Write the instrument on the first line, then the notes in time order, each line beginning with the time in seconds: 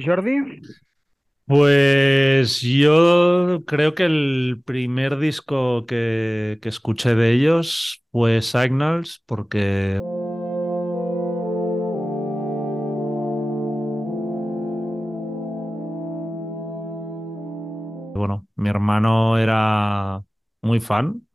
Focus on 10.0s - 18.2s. french horn
Already playing: F3 A3 F4 C5
10.94 B4
11.43 A4
11.93 D3 G4
12.98 F4
14.05 E3 C4 F4
15.14 C4 E4
15.71 D4
16.25 G#3 E4
17.37 D4
17.93 C4